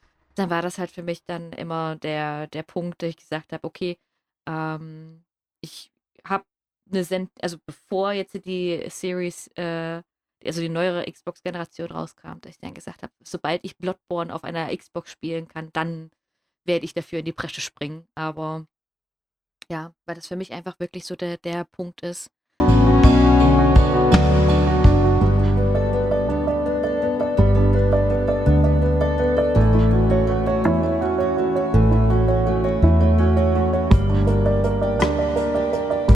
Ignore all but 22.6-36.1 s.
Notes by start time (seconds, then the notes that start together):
Already playing: B2 D3 F#3 B3 D4 F#4
22.67 A1 C#4, ride
22.86 F#4
23.03 B1 B2 F#3, kick, ride
23.23 F#4
23.40 D3, ride
23.59 F#4
23.75 B3 D4 F#4, kick, ride
23.93 F#4
24.11 D2 F#3 D4, snare, ride
24.30 F#4
24.48 B3 D4, ride
24.67 F#4
24.84 F#1 D4, kick, ride
25.04 F#4
25.21 G1 G3 B3
25.38 B3 D4
25.57 D4 B4
25.75 A4 D5
25.93 B3 B4
26.11 A4 D5
26.29 D2 B3 D4
26.47 B3 D5
26.65 D4 B4
26.83 A4 D5
27.02 B3 B4
27.19 A4 D5
27.37 G1 G3 B3
27.55 B3 D4
27.73 D4 B4
27.92 A4 D5
28.10 B3 B4
28.27 A4 D5
28.46 D2 B3 D4
28.64 B3 D5
28.82 D4 B4
29.01 A4 D5
29.18 B3 B4
29.36 A4 D5
29.55 A1 E3 A3
29.73 A3 E4
29.91 C#4 F#4
30.10 F#4 C#5
30.27 A3 F#4
30.46 F#4 C#5
30.64 E2 E3 E4
30.83 A3 C#5
31.01 C#4 F#4
31.18 F#4 C#5
31.37 A3 F#4
31.56 F#4 C#5
31.74 A1 E3 A3
31.91 A3 E4
32.10 C#4 F#4
32.28 F#4 C#5
32.45 A3 F#4
32.64 F#4 C#5
32.82 E2 E3 E4
33.00 A3 C#5
33.18 C#4 F#4
33.37 F#4 C#5
33.55 A3 F#4
33.73 F#4 C#5
33.91 G1 G3 A#3, kick, closed hi-hat
34.09 A#3 D4
34.27 D4 A#4, closed hi-hat
34.45 G4 D5
34.64 A#3 A#4, closed hi-hat
34.81 G4 D5
34.99 D2 A#3 D4, cross-stick, closed hi-hat
35.18 A#3 D5
35.36 D4 A#4, closed hi-hat
35.55 G4 D5
35.73 A#3 A#4, closed hi-hat
35.90 G4 D5
36.08 G1 G3 A#3, kick, closed hi-hat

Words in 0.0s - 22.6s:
dann war das halt für mich dann immer der, der Punkt, dass ich gesagt habe, okay, ähm, ich habe eine Send also bevor jetzt die Series, äh, also die neuere Xbox-Generation rauskam, dass ich dann gesagt habe, sobald ich Bloodborne auf einer Xbox spielen kann, dann werde ich dafür in die Bresche springen. Aber ja, weil das für mich einfach wirklich so der, der Punkt ist.